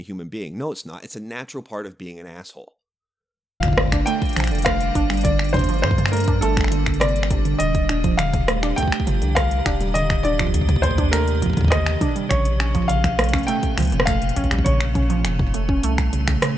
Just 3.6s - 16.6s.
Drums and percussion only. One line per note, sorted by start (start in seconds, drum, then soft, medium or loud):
3.63 finger snap medium
3.63 kick loud
3.63 closed hi-hat soft
3.63 mid tom medium
3.68 kick medium
3.73 kick medium
3.78 kick medium
3.78 cross-stick loud
3.83 kick soft
3.87 kick soft
3.92 finger snap medium
3.92 kick loud
3.92 closed hi-hat soft
4.07 closed hi-hat medium
4.22 kick loud
4.22 closed hi-hat soft
4.25 closed hi-hat soft
4.29 closed hi-hat soft
4.33 finger snap soft
4.33 closed hi-hat soft
4.36 finger snap soft
4.36 closed hi-hat medium
4.36 mid tom medium
4.40 finger snap soft
4.40 closed hi-hat soft
4.44 finger snap soft
4.44 closed hi-hat soft
4.47 closed hi-hat soft
4.51 closed hi-hat soft
4.55 closed hi-hat soft
4.58 closed hi-hat soft
4.62 finger snap medium
4.62 cross-stick loud
4.62 closed hi-hat soft
4.66 kick loud
4.66 closed hi-hat loud
4.81 closed hi-hat soft
4.95 kick loud
4.95 closed hi-hat medium
5.10 finger snap soft
5.10 closed hi-hat soft
5.14 closed hi-hat soft
5.17 closed hi-hat soft
5.21 closed hi-hat soft
5.25 kick loud
5.25 closed hi-hat medium
5.39 finger snap medium
5.39 closed hi-hat soft
5.44 closed hi-hat soft
5.49 closed hi-hat soft
5.54 kick loud
5.54 closed hi-hat soft
5.54 mid tom medium
5.57 kick medium
5.57 closed hi-hat soft
5.59 kick medium
5.62 kick medium
5.62 closed hi-hat soft
5.64 kick soft
5.66 kick soft
5.66 closed hi-hat soft
5.84 finger snap medium
5.91 kick loud
5.98 closed hi-hat soft
5.98 mid tom medium
6.06 finger snap medium
6.06 closed hi-hat soft
6.13 closed hi-hat medium
6.17 closed hi-hat medium
6.17 closed hi-hat soft
6.20 closed hi-hat soft
6.24 kick loud
6.24 closed hi-hat soft
6.42 closed hi-hat medium
6.57 finger snap soft
6.57 kick loud
6.57 closed hi-hat soft
6.61 finger snap soft
6.64 finger snap soft
6.68 finger snap soft
6.68 closed hi-hat medium
6.86 finger snap medium
6.86 kick loud
6.86 closed hi-hat soft
6.94 closed hi-hat soft
7.01 cross-stick loud
7.01 closed hi-hat medium
7.09 closed hi-hat soft
7.16 closed hi-hat soft
7.23 finger snap medium
7.30 kick loud
7.30 closed hi-hat medium
7.45 closed hi-hat soft
7.60 closed hi-hat medium
7.75 kick loud
7.75 closed hi-hat soft
7.89 finger snap medium
7.89 closed hi-hat soft
8.04 kick loud
8.04 closed hi-hat soft
8.19 finger snap medium
8.19 closed hi-hat medium
8.33 kick loud
8.33 closed hi-hat soft
8.33 mid tom medium
8.48 cross-stick loud
8.48 closed hi-hat medium
8.63 finger snap medium
8.63 closed hi-hat soft
8.78 kick medium
8.78 closed hi-hat medium
8.83 kick medium
8.87 kick loud
8.92 finger snap medium
8.92 closed hi-hat soft
9.00 kick loud
9.07 closed hi-hat medium
9.07 mid tom medium
9.22 closed hi-hat soft
9.36 finger snap medium
9.36 kick loud
9.36 cross-stick loud
9.36 closed hi-hat medium
9.51 closed hi-hat soft
9.66 finger snap medium
9.66 kick loud
9.66 closed hi-hat medium
9.81 closed hi-hat soft
9.95 closed hi-hat medium
10.10 finger snap medium
10.10 kick loud
10.10 closed hi-hat soft
10.25 closed hi-hat soft
10.39 finger snap medium
10.39 kick loud
10.39 closed hi-hat soft
10.47 kick medium
10.54 kick medium
10.54 closed hi-hat medium
10.61 kick medium
10.69 kick loud
10.69 closed hi-hat soft
10.69 mid tom loud
10.76 kick medium
10.83 kick medium
10.83 closed hi-hat medium
10.91 kick medium
10.98 kick loud
10.98 closed hi-hat soft
11.13 finger snap medium
11.13 closed hi-hat medium
11.28 closed hi-hat soft
11.42 kick medium
11.42 closed hi-hat medium
11.46 kick medium
11.50 kick medium
11.53 kick medium
11.53 closed hi-hat soft
11.57 kick medium
11.61 kick medium
11.64 kick loud
11.68 finger snap medium
11.68 kick loud
11.68 cross-stick loud
11.68 closed hi-hat medium
11.72 kick loud
11.86 finger snap medium
11.86 closed hi-hat soft
12.01 kick loud
12.01 closed hi-hat medium
12.01 mid tom loud
12.16 closed hi-hat soft
12.31 finger snap medium
12.31 kick loud
12.31 closed hi-hat medium
12.45 closed hi-hat soft
12.60 finger snap medium
12.60 closed hi-hat soft
12.75 kick loud
12.75 closed hi-hat soft
12.89 closed hi-hat medium
13.04 finger snap medium
13.04 kick loud
13.04 closed hi-hat soft
13.04 mid tom loud
13.19 cross-stick loud
13.19 closed hi-hat medium
13.24 closed hi-hat soft
13.29 closed hi-hat soft
13.33 finger snap medium
13.33 kick loud
13.33 closed hi-hat soft
13.38 closed hi-hat soft
13.43 closed hi-hat soft
13.48 closed hi-hat medium
13.63 kick loud
13.63 closed hi-hat soft
13.78 finger snap medium
13.78 closed hi-hat medium
13.78 mid tom medium
13.80 closed hi-hat medium
13.82 closed hi-hat soft
13.85 closed hi-hat soft
13.87 closed hi-hat soft
13.90 closed hi-hat soft
13.92 closed hi-hat soft
14.00 cross-stick loud
14.07 finger snap medium
14.07 kick loud
14.07 closed hi-hat medium
14.22 closed hi-hat soft
14.29 closed hi-hat soft
14.36 kick soft
14.36 closed hi-hat medium
14.44 kick medium
14.44 closed hi-hat soft
14.51 finger snap medium
14.51 kick medium
14.51 closed hi-hat soft
14.59 kick medium
14.66 kick loud
14.66 closed hi-hat medium
14.81 finger snap medium
14.81 closed hi-hat soft
14.95 kick loud
14.95 closed hi-hat soft
14.95 mid tom medium
15.10 closed hi-hat soft
15.25 finger snap medium
15.25 closed hi-hat loud
15.39 kick loud
15.39 mid tom loud
15.54 closed hi-hat medium
15.69 kick loud
15.83 closed hi-hat loud
15.98 finger snap medium
15.98 kick loud
15.98 closed hi-hat soft
16.13 closed hi-hat medium
16.28 finger snap medium
16.28 kick loud
16.28 closed hi-hat soft
16.42 cross-stick loud
16.42 closed hi-hat loud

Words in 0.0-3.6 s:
human being. No, it's not. It's a natural part of being an asshole.